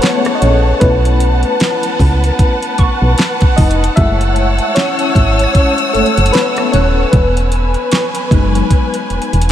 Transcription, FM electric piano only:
Already playing: A3 C#4 G#4 A4 C#5
0.01 B3 B4
0.35 D#5
0.41 C#4 C#5
0.80 A3 B3 C#4 E4 B4
3.56 D#4 D#5
3.96 G#3 A3 E4 E5
4.75 C#4 C#5
5.54 C#4 C#5
5.93 A3 A4
6.33 B3 B4
6.72 C#4 C#5
7.11 B3 B4
8.31 F#3 G#3 D#4

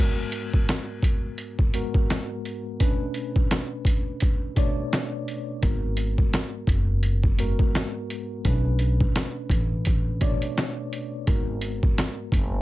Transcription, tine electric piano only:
Already playing: G#2 G#3 B3 F#4
0.00 A#4
1.73 G#2 G#3 B3 F#4 A#4
2.79 B2 A3 C#4 D4 B4
4.55 B2 A3 D4 C#5 D5
5.61 G#2 G#3 B3 F#4 A#4
7.38 G#2 G#3 B3 F#4 A#4
8.44 B2 A3 C#4 D4 B4
10.20 B2 A3 D4 C#5 D5
11.26 G#2 G#3 B3 F#4 A#4

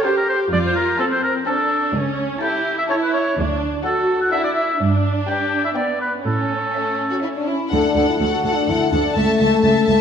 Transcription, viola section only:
0.04 G4
0.51 F4
1.00 C4
1.48 D4
1.95 C#4
2.43 E4
2.91 E4
3.38 D4
3.86 F#4
4.33 E4
4.81 D4
5.77 B3
6.26 C#4
7.73 A4
7.97 A4
8.21 A4
8.45 A4
8.69 A4
8.92 A4
9.16 A4
9.41 A4
9.64 A4
9.88 A4

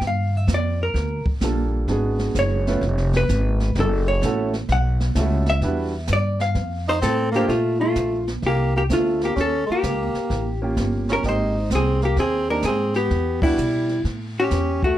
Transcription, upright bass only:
0.01 G2
0.47 F2
0.94 D2
1.25 muted upright bass stroke
1.41 A#1
1.88 G#1
2.35 F#1
2.81 F1
3.29 G#1
3.75 F#1
4.21 A1
4.69 B1
5.15 C#2
5.62 E2
6.09 G2
6.55 F2
7.02 A2
7.48 A#2
7.96 A#1
8.42 C2
8.89 D2
9.36 D#2
9.69 muted upright bass stroke
9.83 C#2
10.14 muted upright bass stroke
10.30 A1
10.77 G1
11.23 G#1
11.70 C2
12.16 D#2
12.64 G#2
13.10 E2
13.58 B2
14.04 A2
14.51 E2

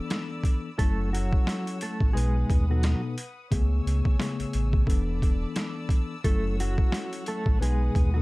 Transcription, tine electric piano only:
Already playing: E3 B3 D4 A4
0.79 F#3 C#4 E4 A4
2.14 B2 B3 D#4 B4
2.70 B2 B3 D#4 A4
3.51 C#3 A3 B3 G#4
4.20 C#3 A3 B3 G#4
4.87 E3 B3 D4 A4
6.24 F#3 C#4 E4 A4
7.60 B2 B3 D#4 B4
8.15 B2 B3 D#4 A4

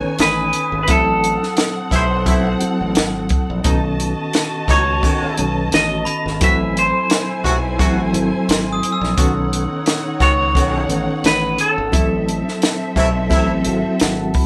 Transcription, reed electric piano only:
Already playing: D#3 B3 C#4 A4 B4
0.87 F#3 C4 E4 A4
2.26 F#3 C4 E4 A4
2.60 F#3 C4 E4 A4
3.64 D#3 B3 C#4 A4
5.03 D#3 B3 C#4 A4
5.37 D#3 B3 C#4 A4
6.41 F#3 B3 E4 A4
6.48 C4
7.79 F#3 C4 E4 A4
8.13 F#3 C4 E4 A4
9.17 D#3 B3 C#4 A4
10.55 D#3 B3 C#4 A4
10.88 D#3 B3 C#4 A4
11.92 F#3 C4 E4 A4
13.29 F#3 C4 E4 A4
13.65 F#3 C4 E4 F#4 E5
14.00 F#5
14.19 A5
14.34 B5

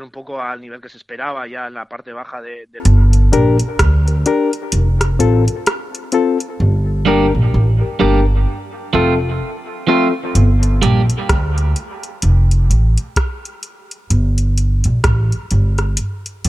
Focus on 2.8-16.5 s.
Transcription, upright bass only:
2.85 G1
3.33 A#1
3.80 D2
4.73 F1
5.20 A1
6.60 G1
7.35 A#1
7.54 A1
8.01 G1
8.94 F1
10.35 G1
10.82 A#1
11.30 D2
12.23 F1
12.70 A1
14.10 G1
14.85 A#1
15.05 A1
15.52 G1
16.45 F1

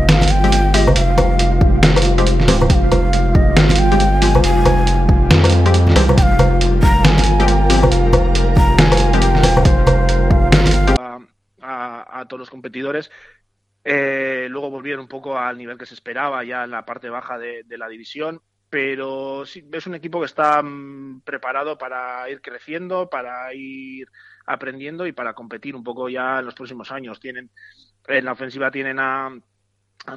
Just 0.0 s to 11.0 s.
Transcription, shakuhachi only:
Already playing: D#5
0.09 F5
0.31 G5
0.74 D#5
0.96 F5
2.70 G5
2.74 F5
3.35 D#5
3.57 F5 G5
3.79 G5
4.22 G#5
4.44 G#5
6.18 G5
6.22 F5
6.83 A#5
7.04 G#5
7.48 G5
7.91 F5
8.57 A#5
8.79 G#5
9.22 G5
9.65 C5
10.31 F5
10.53 F5

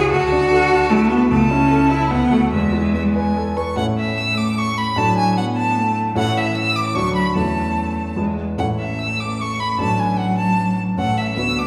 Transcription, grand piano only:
Already playing: C#2 E4 F#4 G#4 C#5
0.12 D2
0.32 D4
0.51 A4
0.71 F#4
0.91 E4
1.10 F#4
1.31 C#2
1.51 E4
1.71 A4
1.91 E4
2.11 D2
2.31 F#4 A4
2.52 E2
2.73 E4
2.94 B3
3.16 B4
3.37 A4
3.57 B4
3.76 A2 A3 C#4 E4
4.96 A2 A3 D4 F#4
6.15 A2 A3 C#4 E4
6.95 D2 F#3 D4 F#4
7.35 E2 A3 C#4 E4
8.16 E2 G#3 B3 E4
8.57 A1 A3 C#4 E4
9.78 A1 A3 D4 F#4
10.97 A1 A3 C#4 A4
11.36 D2 B3 D4 F#4

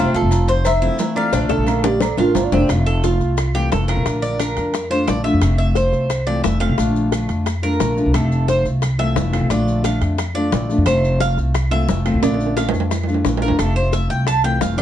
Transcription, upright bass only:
0.14 F1
0.22 F1
1.33 A#1
1.49 A#1
1.58 A#1
2.17 A1
2.35 G1
2.52 F1
2.69 F1
3.20 C2
3.72 F1
3.97 A1
4.06 A#1
4.57 F2
5.08 A#1
5.33 F2
5.42 F1
5.92 C2
6.44 F1
6.69 C2
6.78 A#1
7.29 F2
7.80 A#1
8.06 C2
8.15 F1
8.65 C2
9.16 F1
9.42 C2
9.49 A#1
10.01 F2
10.52 A#1
10.78 F2
10.86 F1
11.37 C2
11.88 F1
12.14 C2
12.22 A#1
12.74 F2
13.25 A#1
13.50 F2
13.59 F1
14.10 C2
14.61 F1

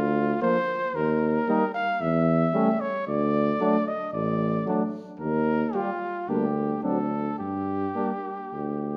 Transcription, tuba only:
Already playing: D2
0.95 D#2
2.01 E2
3.07 D2
4.13 A1
5.20 D#2
6.29 D2
6.84 D2
7.40 G2
8.53 D2

